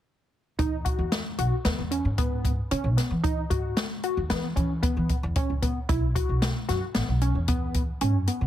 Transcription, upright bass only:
0.59 0.80 E2 medium
0.98 1.20 E2 medium
1.39 1.49 B1 medium
1.65 1.76 D#2 medium
1.79 2.00 E2 medium
2.05 2.58 G#2 medium
2.71 2.85 C#3 medium
2.84 2.95 B1 medium
3.11 3.43 E3 medium
3.51 3.72 G#2 medium
4.17 4.28 D#2 medium
4.31 4.52 E3 medium
4.56 4.89 E3 medium
4.97 5.07 E3 medium
5.23 5.34 E2 medium
5.50 5.71 C#2 medium
5.89 6.11 B1 medium
6.29 6.50 B1 medium
6.69 6.80 F#2 medium
6.95 7.06 A1 medium
7.08 7.30 B1 medium
7.35 7.88 E2 medium
8.02 8.14 G#2 medium
8.14 8.25 F#2 medium
8.41 8.46 B2 medium

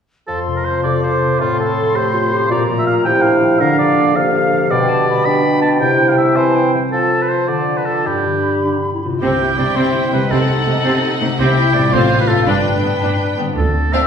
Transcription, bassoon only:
0.28 1.42 F3 soft
1.40 2.49 A2 soft
2.50 3.04 A#2 soft
3.06 3.62 C3 soft
3.60 4.17 D3 soft
4.16 4.70 C3 soft
4.70 5.82 B2 soft
5.81 6.36 C3 soft
6.36 6.72 E3 soft
6.93 7.45 F3 soft
7.48 8.07 D3 soft
8.06 9.04 G3 soft

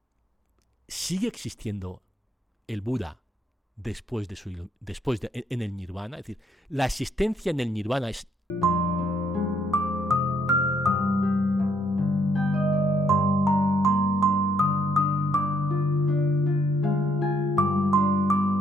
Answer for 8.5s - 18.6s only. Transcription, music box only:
8.63 9.77 C6 medium
9.74 10.12 D6 medium
10.11 10.45 D#6 medium
10.49 10.83 F6 medium
10.86 12.31 D#6 medium
13.09 13.45 C6 medium
13.47 13.86 A#5 medium
13.85 14.02 C6 medium
14.22 14.61 C6 medium
14.59 14.95 D#6 medium
14.96 15.36 D#6 medium
15.34 16.80 D6 medium
17.58 17.96 D6 loud
17.93 18.29 C6 medium
18.30 18.61 D6 medium

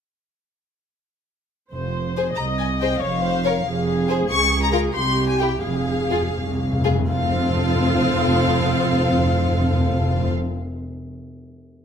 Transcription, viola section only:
1.72 2.33 C5 medium
2.37 3.02 D#5 medium
3.01 3.23 C#5 medium
3.23 3.44 C5 medium
3.45 3.53 A#4 medium
3.65 4.92 G#4 medium
4.94 5.63 G4 medium
5.63 6.71 G#4 medium
7.08 10.28 C4 medium
7.08 10.28 F4 medium

